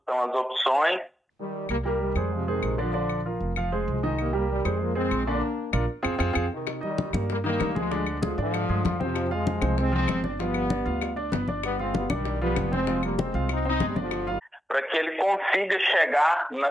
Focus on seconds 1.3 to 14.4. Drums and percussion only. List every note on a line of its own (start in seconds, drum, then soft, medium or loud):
1.69 claves medium
2.16 claves medium
2.63 claves medium
3.09 claves medium
3.56 claves medium
4.19 claves medium
4.65 claves medium
5.11 claves medium
5.73 claves medium
6.05 claves medium
6.20 claves medium
6.35 claves loud
6.67 high bongo medium
6.67 high conga soft
6.67 claves medium
6.83 high conga soft
6.98 high bongo medium
6.98 high conga medium
7.13 high conga loud
7.13 claves medium
7.30 high bongo medium
7.30 high conga soft
7.45 high conga soft
7.60 high bongo medium
7.60 low bongo medium
7.60 high conga medium
7.60 claves medium
7.76 high conga medium
7.92 high bongo medium
7.92 high conga soft
8.06 high bongo soft
8.06 high conga soft
8.06 claves medium
8.23 high bongo medium
8.23 high conga medium
8.38 high bongo soft
8.38 high conga soft
8.54 high bongo medium
8.54 high conga soft
8.54 claves medium
8.69 high conga soft
8.85 high bongo medium
8.85 low bongo medium
8.85 high conga medium
9.01 high bongo soft
9.01 high conga medium
9.15 high bongo medium
9.15 high conga soft
9.15 claves medium
9.31 high conga soft
9.47 high bongo medium
9.47 high conga medium
9.62 high conga medium
9.62 claves medium
9.78 high bongo medium
9.78 high conga soft
9.93 high conga soft
10.08 high bongo medium
10.08 low bongo medium
10.08 high conga medium
10.08 claves medium
10.24 high conga medium
10.39 high bongo medium
10.39 high conga soft
10.54 high bongo soft
10.54 high conga soft
10.54 claves medium
10.70 high bongo medium
10.70 high conga loud
10.86 high bongo soft
10.86 high conga soft
11.01 high bongo medium
11.01 high conga soft
11.01 claves medium
11.17 high conga soft
11.32 high bongo medium
11.32 low bongo medium
11.32 high conga medium
11.48 high bongo soft
11.48 high conga medium
11.63 high bongo medium
11.63 high conga soft
11.63 claves medium
11.79 high conga soft
11.94 high bongo medium
11.94 high conga loud
12.10 high conga medium
12.10 claves medium
12.25 high bongo medium
12.25 high conga soft
12.42 high conga soft
12.56 high bongo medium
12.56 low bongo medium
12.56 high conga medium
12.56 claves medium
12.73 high conga medium
12.87 high bongo medium
12.87 high conga soft
13.03 high bongo soft
13.03 high conga soft
13.03 claves medium
13.19 high bongo medium
13.19 high conga medium
13.34 high bongo soft
13.34 high conga soft
13.49 high bongo medium
13.49 high conga soft
13.49 claves medium
13.65 high conga soft
13.80 high bongo medium
13.80 low bongo medium
13.80 high conga medium
13.96 high bongo soft
13.96 high conga medium
14.11 high bongo medium
14.11 high conga soft
14.11 claves medium
14.27 high conga soft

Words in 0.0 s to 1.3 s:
são as opções,